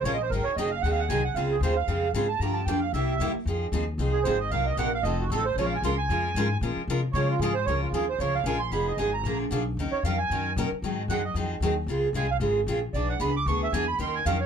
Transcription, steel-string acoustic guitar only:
0.05 F3 G#3 C#4 F4 A#4
0.32 D#3 F#3 C4 D#4 G#4
0.58 D#3 F#3 C4 D#4 G#4
0.84 D#3 F#3 C4 D#4 G#4
1.10 D#3 F#3 C4 D#4 G#4
1.36 C#3 G#3 C4 F4 G#4
1.63 C#3 G#3 C4 F4 G#4
1.88 C#3 G#3 C4 F4 G#4
2.15 C#3 G#3 C4 F4 G#4
2.41 D3 F3 A#3 D4 G4
2.68 D3 F3 A#3 D4 G4
2.94 C3 G3 A#3 E4 G4
3.20 C3 G3 A#3 E4 G4
3.47 F3 C4 D#4 G#4
3.73 F3 C4 D#4 G#4
3.99 F3 C4 D#4 G#4
4.25 F3 C4 D#4 G#4
4.51 C3 F#3 A#3 D#4 A#4
4.77 C3 F#3 A#3 D#4 A#4
5.05 F3 C4 D#4 A4
5.32 F3 C4 D#4 A4
5.58 F3 G#3 C#4 F4 A#4
5.83 F3 G#3 C#4 F4 A#4
6.10 F3 G#3 C#4 F4 A#4
6.36 F3 G#3 C#4 F4 A#4
6.62 F3 G#3 C#4 F4 A#4
6.90 F3 G#3 C#4 F4 A#4
7.15 F3 G#3 C#4 F4 A#4
7.42 F3 G#3 C#4 F4 A#4
7.68 F3 G#3 C#4 F4 A#4
7.94 F3 G#3 C#4 F4 A#4
8.20 F3 G#3 C#4 F4 A#4
8.46 F3 G#3 C#4 F4 A#4
8.72 F3 B3 D#4 G#4
8.98 F3 B3 D#4 G#4
9.25 D3 F3 A#3 D4 G#4
9.51 D3 F3 A#3 D4 G#4
9.79 D#3 F#3 C#4 D#4 A#4
10.05 D#3 F#3 C#4 D#4 A#4
10.31 D#3 F#3 C#4 D#4 A#4
10.57 D#3 F#3 C#4 D#4 A#4
10.84 D#3 F#3 C4 D#4 G#4
11.10 D#3 F#3 C4 D#4 G#4
11.36 D#3 F#3 C4 D#4 G#4
11.62 D#3 F#3 C4 D#4 G#4
11.88 C#3 G#3 C4 F4 G#4
12.14 C#3 G#3 C4 F4 G#4
12.40 C#3 G#3 C4 F4 G#4
12.68 C#3 G#3 C4 F4 G#4
12.94 E3 B3 D4 G#4
13.20 E3 B3 D4 G#4
13.47 E3 B3 D4 G#4
13.74 E3 B3 D4 G#4
13.99 D#3 F#3 C#4 D#4 A#4
14.26 D#3 F#3 C#4 D#4 A#4

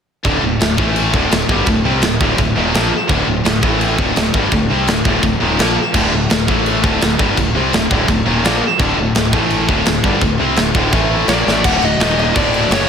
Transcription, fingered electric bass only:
0.25 D1
0.43 D1
0.60 D1
0.78 A1
1.14 D1
1.33 D1
1.48 G1
1.66 D1
1.85 C2
2.04 D1
2.20 D1
2.38 D1
2.57 D#1
2.74 A#1
2.93 muted fingered electric bass stroke
3.09 D1
3.27 D1
3.45 D1
3.63 A1
3.98 D1
4.16 D1
4.34 G1
4.52 D1
4.70 C2
4.87 D1
5.05 D1
5.23 D1
5.41 D#1
5.59 A#1
5.78 muted fingered electric bass stroke
5.94 D1
6.13 D1
6.31 D1
6.49 A1
6.83 D1
7.03 D1
7.20 G1
7.38 D1
7.56 C2
7.73 D1
7.91 D1
8.08 D1
8.26 D#1
8.44 A#1
8.61 muted fingered electric bass stroke
8.79 D1
8.98 D1
9.15 D1
9.33 A1
9.68 D1
9.87 D1
10.04 G1
10.21 D1
10.40 C2
10.58 D1
10.74 D1
10.93 A1
11.28 A#1
11.47 A1
11.64 D1
11.81 D1
11.99 D#1
12.36 D1
12.70 F#1

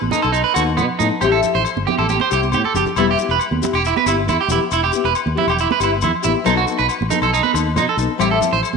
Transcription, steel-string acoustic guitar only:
0.12 B3 D#4 A4
0.56 B3 D#4 A4
0.99 B3 D#4 A4
1.22 C4 E4 G4
1.44 E4 G4
1.87 E4 G4
2.31 E4 G4
2.75 G4
2.97 G3 B3 E4 G4
3.18 B3 E4 G4
3.62 E4 G4
4.07 B3 E4 G4
4.50 B3 G4
4.92 B3 E4 G4
5.35 B3 E4 G4
5.80 B3 E4 G4
6.22 B3 E4 G4
6.44 F#3 B3 D#4 A4
6.66 B3 D#4 A4
7.10 B3 D#4 A4
7.53 D#4 A4, muted steel-string acoustic guitar stroke
7.96 B3 D#4 A4
8.18 G3 C4 E4, muted steel-string acoustic guitar stroke
8.40 C4 E4 A4

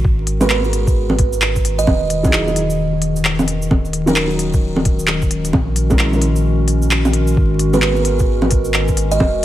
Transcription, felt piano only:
0.40 G#3 B3 F#4 A#4
0.60 G#3 B3
0.65 F#4 A#4
2.23 F#3 D#4 E4 G#4
2.46 F#3 D#4 E4
2.50 G#4
4.06 F#3 C#4 D#4 A#4
4.27 F#3 C#4
4.32 D#4 A#4
5.90 G#3 C#4 E4 A#4
6.12 G#3 C#4 E4 A#4
7.73 G#3 B3 F#4 A#4
7.94 G#3 B3
7.99 F#4 A#4

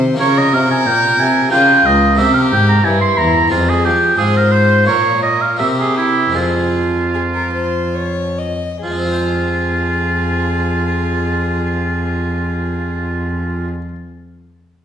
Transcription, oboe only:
0.20 C#5
0.38 D#5
0.54 F5
0.71 G#5
0.87 G5
1.20 G#5
1.51 G5
1.86 D#5
2.18 E5
2.34 F5
2.52 G5
2.69 A#5
2.85 G#5
3.01 C6
3.18 A#5
3.51 F4
3.70 G#4
3.85 G4
4.18 G#4
4.36 A#4
4.52 C5
4.87 C#5
5.23 D#5
5.41 F5
5.59 E5
5.79 G#4
5.97 E4
6.35 F4
8.83 F4

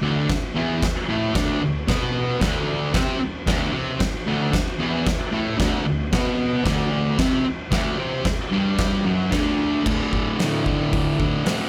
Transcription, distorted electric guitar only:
0.02 D2 D3
0.29 muted distorted electric guitar stroke
0.54 E2 E3
1.08 A2 A3
1.35 D2 D3
1.62 D2
1.87 B2 B3
2.41 D2 D3
2.94 C3 C4
3.20 muted distorted electric guitar stroke
3.47 D2 D3
3.73 C3 C4
4.01 muted distorted electric guitar stroke
4.27 D2 D3
4.53 muted distorted electric guitar stroke
4.79 E2 E3
5.32 A2 A3
5.58 D2 D3
5.86 D2
6.12 B2 B3
6.65 D2 D3
7.19 C3 C4
7.45 muted distorted electric guitar stroke
7.71 D2 D3
7.98 C3 C4
8.26 muted distorted electric guitar stroke
8.52 G2 G3
9.05 F#2 F#3
9.32 D2 D3
9.84 D2 A2
9.89 D3
10.38 D2 A2
10.43 D3
10.64 D3
10.70 A2
11.19 D3
11.24 A2
11.44 D2 A2
11.49 D3

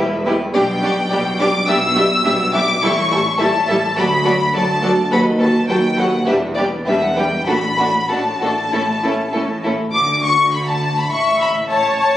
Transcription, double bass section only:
Already playing: E1
0.55 B1
1.12 B1
1.68 B1
2.25 B1
2.82 A1
3.40 A1
3.97 D2
4.54 D2
5.11 D#2
5.69 D#2
6.27 E1
6.87 E1
7.48 A1
8.11 A1
8.73 A1
9.34 A1
9.95 D2
11.12 A1

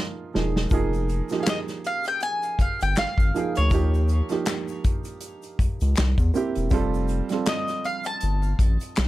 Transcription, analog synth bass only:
0.36 E1
0.72 F1
2.60 G1
2.83 G1
2.99 G#1
3.19 G#1
3.58 D2
3.72 D#2
5.60 C#2
5.82 C#2
5.99 C2
6.19 E2
6.57 E1
6.72 F1
8.23 G1
8.60 A1
8.99 B1

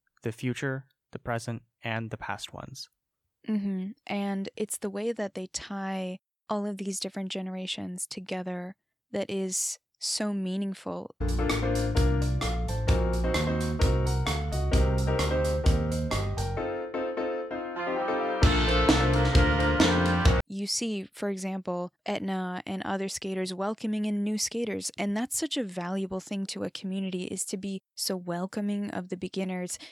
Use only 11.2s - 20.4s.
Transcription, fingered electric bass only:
Already playing: A#1
11.51 A1
11.97 C2
12.43 A#1
12.69 A1
12.89 A#1
13.35 D#2
13.82 C2
14.27 D2
14.52 C#2
14.73 C2
15.19 D2
15.66 D#2
16.12 G1
16.37 F#1
18.43 A#1
18.88 C2
19.35 D2
19.80 F2
20.26 A#1

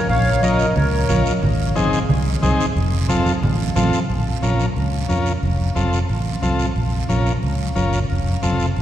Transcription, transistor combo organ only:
0.43 C#4 F4 A#4
1.09 C#4 F4 A#4
1.75 C4 D#4 G#4
2.42 C4 D#4 G#4
3.09 C4 F4 A4
3.76 C4 F4 A4
4.42 C#4 F4 A#4
5.09 C#4 F4 A#4
5.75 C4 F4 A4
6.42 C4 F4 A4
7.09 C#4 F4 A#4
7.75 C#4 F4 A#4
8.43 C4 F4 A4

